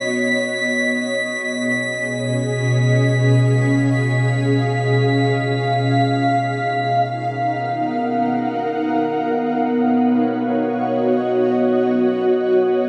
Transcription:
0, 0, Header, 1, 4, 480
1, 0, Start_track
1, 0, Tempo, 500000
1, 12369, End_track
2, 0, Start_track
2, 0, Title_t, "Synth texture"
2, 0, Program_c, 0, 99
2, 0, Note_on_c, 0, 95, 82
2, 6154, Note_off_c, 0, 95, 0
2, 12369, End_track
3, 0, Start_track
3, 0, Title_t, "Ambient pad"
3, 0, Program_c, 1, 92
3, 0, Note_on_c, 1, 59, 74
3, 0, Note_on_c, 1, 66, 70
3, 0, Note_on_c, 1, 73, 84
3, 0, Note_on_c, 1, 75, 75
3, 896, Note_off_c, 1, 66, 0
3, 917, Note_on_c, 1, 47, 83
3, 1160, Note_on_c, 1, 68, 80
3, 1378, Note_on_c, 1, 61, 76
3, 1961, Note_off_c, 1, 59, 0
3, 2567, Note_off_c, 1, 73, 0
3, 3242, Note_on_c, 1, 77, 94
3, 6146, Note_off_c, 1, 47, 0
3, 6165, Note_on_c, 1, 63, 86
3, 6574, Note_on_c, 1, 70, 82
3, 6831, Note_on_c, 1, 78, 71
3, 7190, Note_off_c, 1, 68, 0
3, 7190, Note_off_c, 1, 75, 0
3, 7195, Note_off_c, 1, 61, 0
3, 8759, Note_on_c, 1, 59, 76
3, 8969, Note_on_c, 1, 73, 76
3, 9260, Note_on_c, 1, 66, 84
3, 9809, Note_on_c, 1, 75, 71
3, 9811, Note_off_c, 1, 70, 0
3, 9811, Note_off_c, 1, 77, 0
3, 9811, Note_off_c, 1, 78, 0
3, 9817, Note_off_c, 1, 63, 0
3, 11375, Note_off_c, 1, 59, 0
3, 12369, Note_off_c, 1, 66, 0
3, 12369, Note_off_c, 1, 73, 0
3, 12369, Note_off_c, 1, 75, 0
3, 12369, End_track
4, 0, Start_track
4, 0, Title_t, "Synth drone"
4, 0, Program_c, 2, 95
4, 6157, Note_on_c, 2, 59, 72
4, 12369, Note_off_c, 2, 59, 0
4, 12369, End_track
0, 0, End_of_file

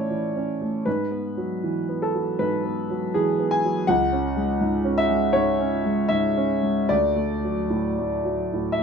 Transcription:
0, 0, Header, 1, 2, 480
1, 0, Start_track
1, 0, Tempo, 761421
1, 542, Time_signature, 4, 2, 24, 8
1, 1504, Tempo, 745342
1, 3904, Tempo, 800000
1, 5533, End_track
2, 0, Start_track
2, 0, Title_t, "Grand piano"
2, 0, Program_c, 0, 0
2, 0, Control_c, 0, 64, 127
2, 0, Note_on_c, 0, 52, 30
2, 0, Note_on_c, 0, 57, 31
2, 0, Note_on_c, 0, 61, 32
2, 0, Note_on_c, 0, 73, 57
2, 0, Note_on_c, 0, 74, 61
2, 68, Note_off_c, 0, 52, 0
2, 68, Note_on_c, 0, 52, 32
2, 160, Note_off_c, 0, 57, 0
2, 225, Note_off_c, 0, 61, 0
2, 225, Note_on_c, 0, 61, 32
2, 321, Note_off_c, 0, 52, 0
2, 386, Note_on_c, 0, 57, 32
2, 479, Note_off_c, 0, 61, 0
2, 536, Note_off_c, 0, 73, 0
2, 539, Note_on_c, 0, 71, 62
2, 544, Note_off_c, 0, 57, 0
2, 545, Note_on_c, 0, 44, 43
2, 553, Control_c, 0, 64, 0
2, 560, Note_off_c, 0, 74, 0
2, 643, Control_c, 0, 64, 127
2, 701, Note_on_c, 0, 59, 33
2, 865, Note_on_c, 0, 54, 35
2, 960, Note_off_c, 0, 59, 0
2, 1031, Note_on_c, 0, 52, 33
2, 1123, Note_off_c, 0, 54, 0
2, 1191, Note_on_c, 0, 59, 33
2, 1265, Note_off_c, 0, 71, 0
2, 1275, Note_on_c, 0, 69, 62
2, 1286, Note_off_c, 0, 52, 0
2, 1350, Note_on_c, 0, 54, 34
2, 1444, Note_off_c, 0, 59, 0
2, 1481, Note_off_c, 0, 44, 0
2, 1507, Note_on_c, 0, 71, 68
2, 1508, Note_on_c, 0, 44, 40
2, 1509, Note_off_c, 0, 69, 0
2, 1603, Note_off_c, 0, 54, 0
2, 1672, Note_on_c, 0, 59, 41
2, 1837, Note_on_c, 0, 54, 38
2, 1923, Note_off_c, 0, 59, 0
2, 1984, Note_off_c, 0, 71, 0
2, 1991, Note_on_c, 0, 68, 68
2, 1993, Note_on_c, 0, 52, 40
2, 2085, Note_off_c, 0, 54, 0
2, 2151, Note_on_c, 0, 59, 39
2, 2226, Note_off_c, 0, 68, 0
2, 2228, Note_on_c, 0, 80, 76
2, 2242, Note_off_c, 0, 52, 0
2, 2317, Note_on_c, 0, 54, 39
2, 2400, Note_off_c, 0, 59, 0
2, 2434, Note_off_c, 0, 44, 0
2, 2461, Note_off_c, 0, 80, 0
2, 2462, Note_on_c, 0, 78, 83
2, 2466, Note_off_c, 0, 54, 0
2, 2469, Control_c, 0, 64, 0
2, 2470, Note_on_c, 0, 37, 49
2, 2580, Control_c, 0, 64, 127
2, 2621, Note_on_c, 0, 61, 38
2, 2779, Note_on_c, 0, 56, 42
2, 2874, Note_off_c, 0, 61, 0
2, 2937, Note_on_c, 0, 44, 38
2, 3033, Note_off_c, 0, 56, 0
2, 3086, Note_on_c, 0, 61, 41
2, 3172, Note_on_c, 0, 76, 80
2, 3176, Note_off_c, 0, 78, 0
2, 3190, Note_off_c, 0, 44, 0
2, 3247, Note_on_c, 0, 56, 42
2, 3344, Note_off_c, 0, 61, 0
2, 3392, Note_off_c, 0, 37, 0
2, 3399, Note_on_c, 0, 73, 76
2, 3406, Note_on_c, 0, 44, 38
2, 3412, Note_off_c, 0, 76, 0
2, 3506, Note_off_c, 0, 56, 0
2, 3574, Note_on_c, 0, 61, 42
2, 3669, Note_off_c, 0, 44, 0
2, 3736, Note_on_c, 0, 56, 39
2, 3838, Note_off_c, 0, 61, 0
2, 3886, Note_on_c, 0, 76, 75
2, 3898, Note_off_c, 0, 73, 0
2, 3899, Note_on_c, 0, 44, 41
2, 3996, Note_off_c, 0, 56, 0
2, 4056, Note_on_c, 0, 61, 38
2, 4150, Note_off_c, 0, 44, 0
2, 4207, Note_on_c, 0, 56, 38
2, 4309, Note_off_c, 0, 61, 0
2, 4366, Note_off_c, 0, 76, 0
2, 4370, Note_off_c, 0, 56, 0
2, 4371, Note_on_c, 0, 74, 77
2, 4376, Note_on_c, 0, 38, 46
2, 4385, Control_c, 0, 64, 0
2, 4492, Control_c, 0, 64, 127
2, 4531, Note_on_c, 0, 57, 37
2, 4701, Note_on_c, 0, 54, 35
2, 4792, Note_off_c, 0, 57, 0
2, 4856, Note_on_c, 0, 45, 35
2, 4959, Note_off_c, 0, 54, 0
2, 5027, Note_on_c, 0, 57, 35
2, 5117, Note_off_c, 0, 45, 0
2, 5185, Note_on_c, 0, 54, 35
2, 5283, Note_off_c, 0, 57, 0
2, 5321, Note_off_c, 0, 38, 0
2, 5356, Note_on_c, 0, 45, 33
2, 5442, Note_off_c, 0, 54, 0
2, 5463, Note_off_c, 0, 74, 0
2, 5470, Note_on_c, 0, 76, 66
2, 5510, Note_on_c, 0, 57, 35
2, 5533, Note_off_c, 0, 45, 0
2, 5533, Note_off_c, 0, 57, 0
2, 5533, Note_off_c, 0, 76, 0
2, 5533, End_track
0, 0, End_of_file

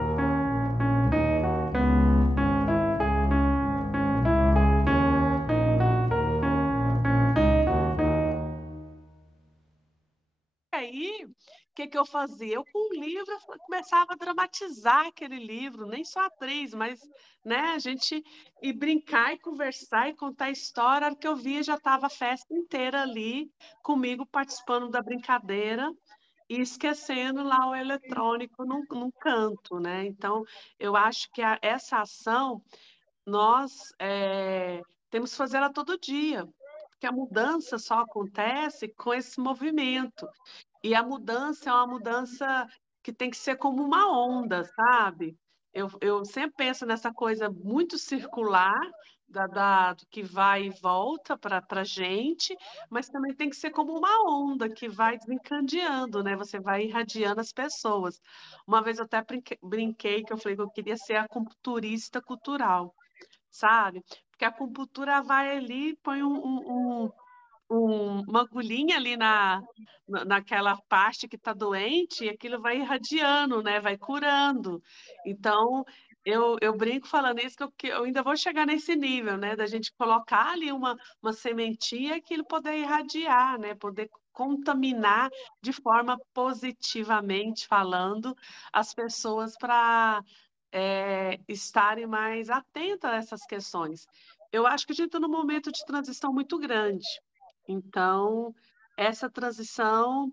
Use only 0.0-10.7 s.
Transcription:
0, 0, Header, 1, 3, 480
1, 0, Start_track
1, 0, Tempo, 624350
1, 1340, Time_signature, 5, 2, 24, 8
1, 8246, End_track
2, 0, Start_track
2, 0, Title_t, "Grand piano"
2, 0, Program_c, 0, 0
2, 0, Note_on_c, 0, 70, 67
2, 78, Note_off_c, 0, 70, 0
2, 140, Note_on_c, 0, 61, 68
2, 496, Note_off_c, 0, 61, 0
2, 615, Note_on_c, 0, 61, 66
2, 795, Note_off_c, 0, 61, 0
2, 861, Note_on_c, 0, 63, 85
2, 1039, Note_off_c, 0, 63, 0
2, 1103, Note_on_c, 0, 66, 64
2, 1280, Note_off_c, 0, 66, 0
2, 1342, Note_on_c, 0, 59, 77
2, 1698, Note_off_c, 0, 59, 0
2, 1824, Note_on_c, 0, 61, 72
2, 2001, Note_off_c, 0, 61, 0
2, 2060, Note_on_c, 0, 64, 72
2, 2238, Note_off_c, 0, 64, 0
2, 2307, Note_on_c, 0, 68, 78
2, 2483, Note_off_c, 0, 68, 0
2, 2544, Note_on_c, 0, 61, 72
2, 2899, Note_off_c, 0, 61, 0
2, 3027, Note_on_c, 0, 61, 65
2, 3203, Note_off_c, 0, 61, 0
2, 3268, Note_on_c, 0, 64, 85
2, 3444, Note_off_c, 0, 64, 0
2, 3503, Note_on_c, 0, 68, 73
2, 3681, Note_off_c, 0, 68, 0
2, 3741, Note_on_c, 0, 61, 86
2, 4098, Note_off_c, 0, 61, 0
2, 4220, Note_on_c, 0, 63, 76
2, 4399, Note_off_c, 0, 63, 0
2, 4460, Note_on_c, 0, 66, 76
2, 4639, Note_off_c, 0, 66, 0
2, 4698, Note_on_c, 0, 70, 72
2, 4878, Note_off_c, 0, 70, 0
2, 4940, Note_on_c, 0, 61, 73
2, 5297, Note_off_c, 0, 61, 0
2, 5417, Note_on_c, 0, 61, 72
2, 5597, Note_off_c, 0, 61, 0
2, 5657, Note_on_c, 0, 63, 92
2, 5837, Note_off_c, 0, 63, 0
2, 5896, Note_on_c, 0, 66, 73
2, 6077, Note_off_c, 0, 66, 0
2, 6140, Note_on_c, 0, 63, 73
2, 6364, Note_off_c, 0, 63, 0
2, 8246, End_track
3, 0, Start_track
3, 0, Title_t, "Double bass"
3, 0, Program_c, 1, 43
3, 0, Note_on_c, 1, 39, 87
3, 348, Note_off_c, 1, 39, 0
3, 383, Note_on_c, 1, 34, 85
3, 862, Note_on_c, 1, 39, 91
3, 874, Note_off_c, 1, 34, 0
3, 1311, Note_off_c, 1, 39, 0
3, 1344, Note_on_c, 1, 37, 102
3, 1792, Note_off_c, 1, 37, 0
3, 1828, Note_on_c, 1, 32, 91
3, 2275, Note_off_c, 1, 32, 0
3, 2303, Note_on_c, 1, 37, 89
3, 2752, Note_off_c, 1, 37, 0
3, 2786, Note_on_c, 1, 32, 90
3, 3263, Note_on_c, 1, 37, 110
3, 3275, Note_off_c, 1, 32, 0
3, 3713, Note_off_c, 1, 37, 0
3, 3745, Note_on_c, 1, 39, 95
3, 4193, Note_off_c, 1, 39, 0
3, 4229, Note_on_c, 1, 34, 92
3, 4676, Note_off_c, 1, 34, 0
3, 4703, Note_on_c, 1, 39, 89
3, 5153, Note_off_c, 1, 39, 0
3, 5183, Note_on_c, 1, 34, 93
3, 5419, Note_off_c, 1, 34, 0
3, 5423, Note_on_c, 1, 34, 90
3, 5639, Note_off_c, 1, 34, 0
3, 5665, Note_on_c, 1, 37, 87
3, 5880, Note_off_c, 1, 37, 0
3, 5904, Note_on_c, 1, 39, 94
3, 6120, Note_off_c, 1, 39, 0
3, 6144, Note_on_c, 1, 39, 84
3, 6367, Note_off_c, 1, 39, 0
3, 8246, End_track
0, 0, End_of_file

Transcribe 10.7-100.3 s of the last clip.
aí, o que, que eu fazia? Eu com o livro eu começava a dramatizar aquele livro, nem só atriz, mas né, a gente e brincar e conversar e contar história, a que eu via já estava a festa inteira ali comigo participando da brincadeira e esquecendo lá o eletrônico num, num canto, né? Então, eu acho que a, essa ação nós é, temos que fazer ela todo dia, porque a mudança só acontece com esse movimento. E a mudança é uma mudança que tem que ser como uma onda, sabe? Eu, eu sempre penso nessa coisa muito circular, da, da, do que vai e volta para a gente, mas também tem que ser como uma onda que vai desencadeando, né? Você vai irradiando as pessoas. Uma vez eu até brinquei, brinquei que eu falei que eu queria ser a culturista cultural sabe? Porque a acupuntura vai ali, põe um, um, um, uma agulhinha ali na, naquela parte que está doente e aquilo vai irradiando, né? Vai curando. Então, eu, eu brinco falando isso que eu, que eu ainda vou chegar nesse nível, né? Da gente colocar ali uma, uma sementinha e aquilo poder irradiar, né? Poder contaminar de forma positivamente falando as pessoas para é, estarem mais atentas a essas questões. Eu acho que a gente está num momento de transição muito grande. Então, essa transição